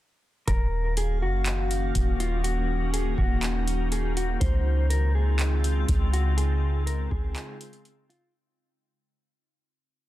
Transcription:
0.47 808-style bass D#1, ambient pad D#3 A#3 C#4 F#4 F5, clean electric guitar A#4, kick, closed hi-hat
0.97 clean electric guitar G#4, closed hi-hat
1.21 808-style bass F#1, clean electric guitar F#4
1.46 clap, closed hi-hat
1.71 closed hi-hat
1.95 808-style bass D#1, kick, closed hi-hat
2.20 clean electric guitar F4, closed hi-hat
2.44 ambient pad D#4, clean electric guitar F#4, closed hi-hat
2.94 clean electric guitar G#4, closed hi-hat
3.18 808-style bass D#1, clean electric guitar F#4, kick
3.43 clap, closed hi-hat
3.67 closed hi-hat
3.92 clean electric guitar G#4, closed hi-hat
4.17 clean electric guitar F#4, closed hi-hat
4.40 808-style bass C#2, ambient pad C#3 G#3 C4 F4, clean electric guitar C5, kick, closed hi-hat
4.90 clean electric guitar A#4, closed hi-hat
5.15 clean electric guitar G#4
5.39 clap, closed hi-hat
5.64 closed hi-hat
5.88 808-style bass C#2, kick, closed hi-hat
6.13 clean electric guitar F#4, closed hi-hat
6.37 clean electric guitar G#4, closed hi-hat
6.86 clean electric guitar A#4, closed hi-hat
7.11 808-style bass C#2, clean electric guitar G#4, kick
7.36 clap, closed hi-hat
7.61 closed hi-hat
7.73 closed hi-hat
7.85 closed hi-hat
8.10 clean electric guitar F4, closed hi-hat

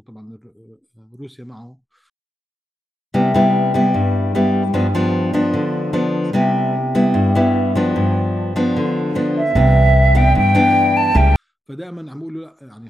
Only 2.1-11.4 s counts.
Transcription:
3.14 nylon-string guitar C3 G3 B3 E4
3.34 nylon-string guitar G3 B3 E4
3.74 nylon-string guitar G3 B3 E4
3.94 nylon-string guitar G2
4.35 nylon-string guitar G3 B3 E4
4.74 nylon-string guitar G2 F3 B3 D4
4.95 nylon-string guitar F3 B3 D4
5.33 nylon-string guitar F3 B3 D4
5.54 nylon-string guitar D3
5.93 nylon-string guitar F3 B3 D4
6.33 nylon-string guitar C3 G3 B3 E4
6.95 nylon-string guitar G3 B3 E4
7.14 nylon-string guitar G2
7.35 nylon-string guitar G3 B3 E4
7.75 nylon-string guitar F3 B3 D4
7.96 nylon-string guitar G2
8.56 nylon-string guitar F3 B3 D4
8.77 nylon-string guitar D3
9.15 nylon-string guitar F3 B3 D4
9.37 flute E5
9.55 upright bass C2, nylon-string guitar C3 E3 B3 D4
10.15 nylon-string guitar E3 B3 D4, flute G5
10.35 upright bass G2, nylon-string guitar G2, flute G5
10.55 nylon-string guitar E3 B3 D4
10.97 flute A5
11.14 upright bass C#2, nylon-string guitar C#3 G3 A#3 E4, flute G5

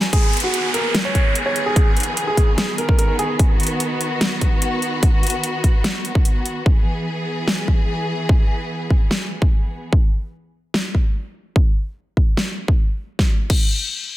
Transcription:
Already playing: string section F#4
0.03 closed hi-hat
0.13 string section D#3 B3 G#4, grand piano G#4, kick, closed hi-hat, downlifter
0.33 closed hi-hat
0.37 closed hi-hat
0.40 grand piano F#4, closed hi-hat
0.54 closed hi-hat
0.74 grand piano A#4, closed hi-hat
0.95 snare, closed hi-hat
1.05 grand piano C#5
1.15 kick, closed hi-hat
1.35 closed hi-hat
1.46 grand piano C#5
1.56 closed hi-hat
1.66 grand piano G#4
1.76 kick, closed hi-hat
1.97 closed hi-hat
2.00 closed hi-hat
2.03 closed hi-hat
2.17 closed hi-hat
2.27 grand piano G#4
2.37 kick, closed hi-hat
2.58 grand piano G#4, snare, closed hi-hat
2.78 grand piano A#4, closed hi-hat
2.89 kick
2.99 grand piano A#4, closed hi-hat
3.19 grand piano G#4, closed hi-hat
3.39 string section F#4, kick, closed hi-hat
3.60 closed hi-hat
3.63 closed hi-hat
3.67 closed hi-hat
3.80 closed hi-hat
4.01 closed hi-hat
4.21 snare, closed hi-hat
4.41 kick, closed hi-hat
4.62 closed hi-hat
4.82 closed hi-hat
5.03 kick, closed hi-hat
5.23 closed hi-hat
5.27 closed hi-hat
5.30 closed hi-hat
5.44 closed hi-hat
5.64 kick, closed hi-hat
5.84 snare, closed hi-hat
6.05 closed hi-hat
6.15 kick
6.25 closed hi-hat
6.46 closed hi-hat
6.66 string section E3 G#4, kick
7.48 snare
7.68 kick
8.29 kick
8.90 kick
9.11 snare
9.42 kick
9.93 kick
10.74 snare
10.95 kick
11.56 kick
12.17 kick
12.37 snare
12.68 kick
13.19 kick, snare
13.50 kick, crash

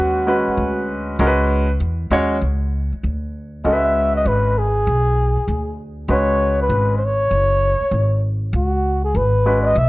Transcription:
Already playing: upright bass D#2, grand piano G#3 C#4 F#4 B4, flugelhorn F#4
0.27 grand piano G#3 C#4 F#4 B4
0.48 muted upright bass stroke
0.57 upright bass D2
1.19 upright bass C#2, grand piano G#3 C#4 F#4 A#4
1.27 grand piano B4
1.80 upright bass E2
2.11 upright bass D#2, grand piano G#3 C#4 F#4 C#5
2.41 upright bass C#2
2.92 muted upright bass stroke
3.03 upright bass D2
3.64 upright bass C#2, grand piano G#3 C#4 F#4 A4, flugelhorn E5
3.73 grand piano B4
4.16 flugelhorn D#5
4.25 upright bass G#1, flugelhorn B4
4.58 flugelhorn G#4
4.87 upright bass B1
5.37 muted upright bass stroke
5.48 upright bass D2
6.08 upright bass C#2, grand piano G#3 C#4 F#4 B4, flugelhorn C#5
6.62 flugelhorn B4
6.69 upright bass G#1
6.98 flugelhorn C5
7.05 flugelhorn C#5
7.31 upright bass F#1
7.81 muted upright bass stroke
7.91 upright bass G#1
8.53 upright bass C#2, flugelhorn F#4
9.04 flugelhorn G#4
9.15 upright bass G#1, flugelhorn B4
9.46 grand piano G#3 C#4 F#4 B4
9.62 flugelhorn D5
9.66 flugelhorn D#5
9.76 upright bass B1, flugelhorn E5

